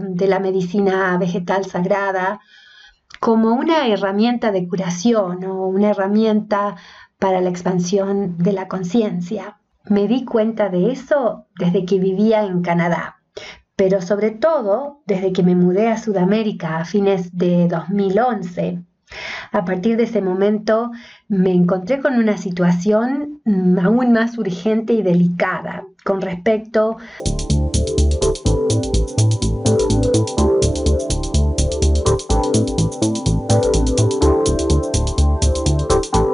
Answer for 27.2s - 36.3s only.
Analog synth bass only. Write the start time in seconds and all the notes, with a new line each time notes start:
27.26 D1
27.50 D2
27.74 D1
27.98 D2
28.22 D1
28.46 A1
28.70 A2
28.83 A1
28.93 A1
29.18 A2
29.42 A1
29.55 A2
29.66 A2
29.79 A1
29.90 A1
30.14 A2
30.38 D2
30.62 D1
30.75 D2
30.86 D2
31.10 D1
31.34 D2
31.58 D1
31.71 D2
31.82 D2
32.06 D1
32.30 A1
32.54 A2
32.67 A1
32.78 A1
33.02 A2
33.26 A1
33.39 A2
33.50 A2
33.63 A1
33.74 A1
33.98 A2
34.22 D2
34.46 D1
34.59 D2
34.70 D2
34.94 D1
35.18 D2
35.42 D1
35.55 D2
35.66 D2
35.90 D1
36.14 A1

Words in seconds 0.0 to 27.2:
de la medicina vegetal sagrada como una herramienta de curación o una herramienta para la expansión de la conciencia. Me di cuenta de eso desde que vivía en Canadá, pero sobre todo desde que me mudé a Sudamérica a fines de 2011 a partir de ese momento me encontré con una situación mm, aún más urgente y delicada con respecto